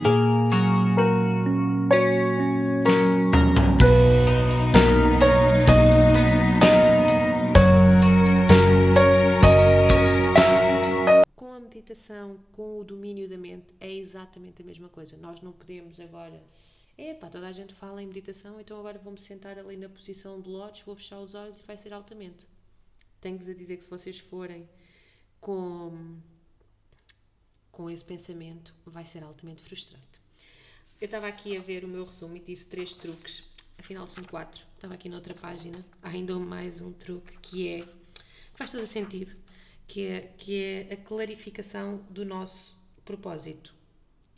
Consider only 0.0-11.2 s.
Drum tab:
CC |----------------|x---------------|----------------|
HH |----------------|--xxx-x-xxx-x-x-|x-xxx-x-x-x-x-x-|
SD |------------o---|----o-------o---|----o-------o---|
T2 |--------------o-|----------------|----------------|
FT |---------------o|----------------|----------------|
BD |----------------|o-------o-------|o-------o-o-----|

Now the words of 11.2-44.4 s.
Com a meditação, com o domínio da mente, é exatamente a mesma coisa. Nós não podemos agora Epá, toda a gente fala em meditação, então agora vou-me sentar ali na posição de lótus, vou fechar os olhos e vai ser altamente. Tenho-vos a dizer que se vocês forem com, com esse pensamento, vai ser altamente frustrante. Eu estava aqui a ver o meu resumo e disse três truques, afinal são quatro. Estava aqui noutra página, há ainda mais um truque que é, que faz todo sentido, que é, que é a clarificação do nosso propósito